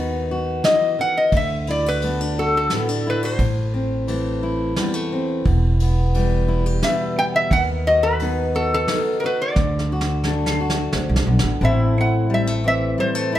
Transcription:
Already playing: D#2 D#3 B3 D#4 F#4
0.31 F#4
0.64 E3 D#5, snare, ride
0.99 D#3 F#5
1.17 D#5
1.32 D2 D3, kick, ride
1.37 E5
1.67 E4 D5, ride
1.86 F#4 B4
2.02 A3 B3, ride
2.21 D4
2.39 F#4 A4
2.57 A4
2.70 A2 B3, snare, ride
2.89 D4
3.07 E4 B4
3.23 F#4 C5
3.39 A1 A2, kick, ride
3.74 C4
4.08 E3 A3, ride
4.43 E4
4.76 E2 G3, snare, ride
4.94 A3
5.12 C4
5.45 E1 E2, kick, ride
5.80 B3, ride
6.14 E3 G3, ride
6.48 E4
6.66 G4
6.83 B2 G3 E5, snare, ride
7.19 B3 G5
7.36 E5
7.51 D#2 D#3 F#5, kick, ride
7.87 F#4 D#5
8.03 B4
8.19 B3 D#4, ride
8.55 F#4 A4
8.74 A4
8.88 D#3 D#4, snare, ride
9.20 F#4 A#4
9.26 B4
9.42 D5
9.56 D2 D3, kick, snare
9.79 snare
9.92 F#4
10.01 snare
10.24 A3 D4, snare
10.46 snare
10.52 C5
10.60 F#4
10.70 snare
10.93 D2 C3, snare
11.09 C2
11.16 snare
11.27 B1 B2
11.39 snare
11.44 A1
11.61 A1 A2 A3 C4 E4 E5
11.98 C4 F#5
12.30 G3
12.34 E5
12.47 A3
12.64 E3 C4 E5
12.98 G3 C5
13.15 A3
13.32 E4

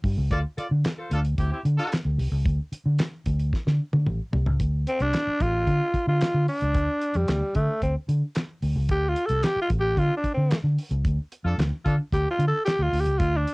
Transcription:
0.04 G2, kick, open hi-hat
0.18 C#2
0.31 D2 F4 A4 D5, kick, closed hi-hat
0.57 F4 A4 D5, muted fingered electric bass stroke, closed hi-hat
0.71 D3
0.84 snare, clap, closed hi-hat
0.98 F4 A4 C5
1.11 D2 D4 F4 A4, closed hi-hat
1.25 closed hi-hat
1.38 D2 C4 E4 G4, kick, closed hi-hat
1.51 C4 E4 G4
1.65 D3, closed hi-hat
1.78 D4 F4 A4, closed hi-hat
1.92 snare, clap, closed hi-hat
2.05 D2
2.18 C2, open hi-hat
2.32 C#2
2.46 D2, kick, closed hi-hat
2.72 muted fingered electric bass stroke, closed hi-hat
2.86 D3
2.99 snare, clap, closed hi-hat
3.26 D2, kick, closed hi-hat
3.39 closed hi-hat
3.53 kick, snare
3.67 D3, snare
3.93 D3, high tom
4.06 A1, mid tom
4.33 C2, floor tom
4.46 C#2, floor tom
4.60 D2, kick, closed hi-hat
4.87 C4, closed hi-hat
5.00 C2 D4, closed hi-hat
5.13 snare, clap, closed hi-hat
5.27 muted fingered electric bass stroke
5.40 A1 F4, kick, closed hi-hat
5.67 D3, kick, closed hi-hat
5.94 muted fingered electric bass stroke, kick, closed hi-hat
6.07 D3 F4
6.21 snare, clap, closed hi-hat
6.34 D3
6.48 D4, open hi-hat
6.61 C#2, closed hi-hat
6.74 D2, kick, closed hi-hat
7.01 closed hi-hat
7.14 F2 G3, closed hi-hat
7.28 D2, snare, clap, closed hi-hat
7.55 D3 A3, kick, closed hi-hat
7.82 D2 C4, kick, closed hi-hat
8.09 D3, closed hi-hat
8.35 snare, clap, closed hi-hat
8.62 D2, open hi-hat
8.76 C#2
8.89 D2 G4, kick, closed hi-hat
9.09 F4
9.16 closed hi-hat
9.26 C2 A4, closed hi-hat
9.43 G4, snare, clap, closed hi-hat
9.56 muted fingered electric bass stroke
9.61 F4
9.70 A1, kick, closed hi-hat
9.80 G4
9.97 D3 F4, kick, closed hi-hat
10.17 D4
10.24 muted fingered electric bass stroke, kick, closed hi-hat
10.34 D3 C4
10.51 snare, clap, closed hi-hat
10.64 D3
10.78 open hi-hat
10.91 C#2, closed hi-hat
11.05 D2, kick, closed hi-hat
11.32 closed hi-hat
11.45 F2 D4 F4 A4
11.58 D2, snare, clap, closed hi-hat
11.85 D3 D4 F4 A4, kick, closed hi-hat
12.12 D2 G4, kick, closed hi-hat
12.31 F4
12.39 D3, closed hi-hat
12.47 A4
12.65 G4, snare, clap, closed hi-hat
12.79 D2 F4
12.93 D2, open hi-hat
13.00 G4
13.06 C#2, closed hi-hat
13.18 D2 F4, kick, closed hi-hat
13.37 D4
13.47 closed hi-hat

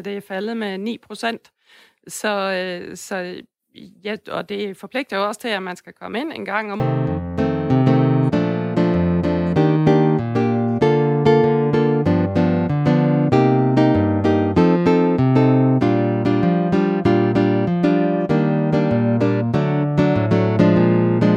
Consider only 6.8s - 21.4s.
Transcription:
Already playing: C3 D#3 A3 C4
7.07 F2
7.38 D#3 A3 C4
7.70 C3
7.86 D#3 A3 C4
8.32 A#2 F3 A3 D4
8.77 F3 A3 D4
8.94 F2
9.24 F3 A3 D4
9.56 D#3 A#3 D4 G4
9.86 A#3 D4 G4
10.19 A#2
10.35 A#3 D4 G4
10.81 D3 A#3 F4 A4
11.25 A#3 F4 A4
11.44 D3
11.73 A#3 F4 A4
12.06 G2 F3 B3 D4
12.36 F3 B3 D4
12.69 D3
12.86 F3 B3 D4
13.32 C3 A#3 D#4 G4
13.77 A#3 D#4 G4
13.95 G2
14.24 A#3 D#4 G4
14.56 F3 C4 D#4 A4
14.86 C4 D#4 A4
15.18 C3
15.35 C4 D#4 A4
15.81 A#2 G3 D4 F4
16.25 G3 D4 F4
16.43 F3
16.72 G3 D4 F4
17.05 A#2 G3 D4 F4
17.35 G3 D4 F4
17.67 F3
17.83 G3 D4 F4
18.29 D#3 G3 A#3 D4
18.73 G3 A#3 D4
18.91 A#2
19.21 G3 A#3 D4
19.54 D3 F#3 A3 D4
19.98 F#3 A3 D4
20.16 A2
20.31 F#3 A3 D4
20.59 F3 G#3 D4
20.76 A#2
21.21 F3 G#3 D4

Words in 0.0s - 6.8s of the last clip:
Det er faldet med 9 procent. Så, øh, så ja, og det forpligter jo også til, at man skal komme ind en gang om